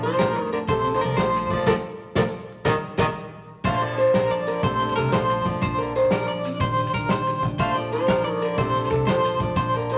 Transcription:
Already playing: A#1 A#2 D4 A4
0.03 F3 C5, closed hi-hat
0.13 maracas
0.19 A#1 A3 A#4, snare, closed hi-hat
0.30 maracas
0.35 F2, muted clean electric guitar stroke, closed hi-hat
0.46 maracas
0.52 D3 A4 A#4, closed hi-hat, maracas
0.68 A#1 A#2 C3 A4 C5, muted clean electric guitar stroke, kick, closed hi-hat, maracas
0.79 maracas
0.84 C4, closed hi-hat
0.93 D#3 D4 C5, maracas
1.01 C2 F3 A#4 D5, closed hi-hat
1.17 A#1 F3 A3 C5, snare, closed hi-hat, maracas
1.33 A#2, closed hi-hat, maracas
1.50 A#1 F3 A4 D5, kick, closed hi-hat
1.66 A#1 F3 A3 A#3 A4 A#4 D5, kick, snare, maracas
2.15 A#1 F3 A3 A#3 A4 A#4 D5, kick, snare, maracas
2.65 A#1 D#3 G3 A#3 A#4 D5 D#5, kick, snare, maracas
2.98 A#1 D#3 G3 A#3 A#4 D5 D#5, kick, snare, maracas
3.64 A#1 A#2 A3 D4 C5 F5, kick, crash, maracas
3.81 F3 A4 D5, closed hi-hat
3.90 maracas
3.97 F3 D4 C5, closed hi-hat
4.07 maracas
4.14 A#1 F3 A#4, snare, closed hi-hat
4.23 maracas
4.30 A4 D5, closed hi-hat
4.40 maracas
4.46 D3 A#4, muted clean electric guitar stroke, closed hi-hat, maracas
4.63 A#1 A#2 C3 A3 D4 A4 C5, muted clean electric guitar stroke, kick, closed hi-hat, maracas
4.73 maracas
4.80 D4, closed hi-hat
4.89 maracas
4.96 C2 C3 D4 A4 A#4, closed hi-hat
5.12 A#1 F3 C5, snare, closed hi-hat, maracas
5.29 A4, closed hi-hat, maracas
5.38 maracas
5.45 A#1 F3 D5, kick, closed hi-hat
5.54 D4
5.62 A#1 A#2 D4 C5, kick, closed hi-hat, maracas
5.78 D3 A4 A#4, closed hi-hat
5.88 maracas
5.95 D#3 D4 C5, closed hi-hat
6.04 maracas
6.11 A#1 F3 A#4 D5, snare, closed hi-hat
6.20 maracas
6.28 D5, muted clean electric guitar stroke, closed hi-hat
6.37 maracas
6.44 C4, closed hi-hat, maracas
6.53 D4
6.60 A#1 A#2 D#3 A#3 D4 G4 C5, kick, closed hi-hat, maracas
6.71 maracas
6.77 G4, closed hi-hat
6.87 maracas
6.93 A#1 D4 A#4, closed hi-hat
7.09 A#1 D#3 C5, snare, closed hi-hat, maracas
7.26 G4, closed hi-hat, maracas
7.35 maracas
7.42 A#1 D4, kick, closed hi-hat
7.59 A#1 A#2 A3 D4 C5 F5, kick, closed hi-hat, maracas
7.75 F3 A4 D5, closed hi-hat
7.85 maracas
7.92 F3 D4 C5, closed hi-hat
8.00 maracas
8.08 A#1 F3 A#4, snare, closed hi-hat
8.17 maracas
8.24 A4 D5, closed hi-hat
8.34 maracas
8.41 D3 D4 A#4, closed hi-hat, maracas
8.58 A#1 A#2 C3 D4 A4 C5, kick, closed hi-hat, maracas
8.68 maracas
8.75 D4, closed hi-hat
8.84 maracas
8.91 C2 C3 D4 A4, muted clean electric guitar stroke, closed hi-hat
9.07 A#1 F3 C5, snare, closed hi-hat, maracas
9.24 A4, closed hi-hat, maracas
9.40 A#1 F3 D4 D5, kick, closed hi-hat
9.56 A#1 A#2 D4 C5, kick, closed hi-hat, maracas
9.73 D3 A4 A#4, closed hi-hat, maracas
9.89 D#3 D4 C5, closed hi-hat

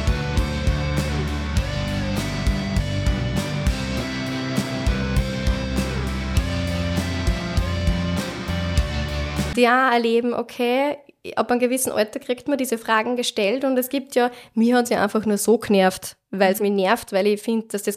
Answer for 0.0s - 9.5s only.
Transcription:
Already playing: D3 A3 D4 F#4
0.06 D2 D3 F#3 A3 D4 F#4 B4, kick, crash
0.21 muted distorted electric guitar stroke
0.37 D2 D3 F#3 A3 D4 C5, kick, crash
0.65 D2 D3 F#3 A3 D4 F#4, kick, crash
0.81 muted distorted electric guitar stroke
0.96 D3 F#3 A3 D4 F#4, snare, clap, crash
1.25 D3 F#3 A3 D4 F#4, crash
1.40 A3 D4 F#4
1.55 G1 G2 D3 G3 B3 D4 G4 D5, kick, crash
1.86 G2 D3 G3 B3 D4, crash
2.01 G3 B3 D4 G4
2.06 C5
2.15 G2 D3 G3 B3 D4 G4, snare, clap, crash
2.19 E5
2.45 G2 D3 G3 B3 D4 G4, kick, crash
2.61 muted distorted electric guitar stroke
2.76 G1 G2 D3 G3 B3 D4 D5, kick, crash
3.05 B1 G2 D3 G3 B3 D4 G4, kick, crash
3.21 muted distorted electric guitar stroke
3.36 G2 D3 G3 B3 D4 G4, snare, clap, crash
3.66 C2 C3 E3 G3 C4 E4 G4 C5, kick, snare, crash
3.81 G3 C4 G4
3.96 C3 E3 G3 C4 E4 G4, crash
4.00 E5
4.26 C3 G3 C4 E4, crash
4.42 G3 C4 G4
4.56 C3 E3 G3 C4 E4 G4, snare, clap, crash
4.86 C2 C3 E3 G3 C4 E4 G4 B4, kick, crash
5.02 muted distorted electric guitar stroke
5.16 C2 C3 G3 C4 E4 C5, kick, crash
5.47 C2 C3 E3 G3 C4 E4 G4, kick, crash
5.62 muted distorted electric guitar stroke
5.76 C3 E3 G3 C4 E4 G4, snare, clap, crash
6.05 C3 E3 G3 C4 E4 G4, crash
6.21 G3 C4 G4
6.36 F2 F3 G3 C4 F4 G4 D5, kick, crash
6.66 F3 G3 C4 F4, crash
6.81 G3 C4 G4
6.96 F3 G3 C4 F4 G4 E5, snare, clap, crash
7.27 F3 G3 C4 F4 G4, kick, crash
7.42 muted distorted electric guitar stroke
7.57 F2 F3 G3 C4 F4 D5, kick, crash
7.87 F2 F3 G3 C4 F4 G4, kick, crash
8.02 muted distorted electric guitar stroke
8.17 F3 G3 C4 F4 G4 C5, snare, clap, crash
8.47 F2 F3 G3 C4 F4 G4 D5, crash
8.61 G3 C4 G4
8.77 D2 D3 A3 D4 F#4, kick, crash
9.07 D3 A3 D4 F#4, crash
9.22 A3 D4 F#4
9.37 D3 A3 D4 F#4, snare, clap, crash

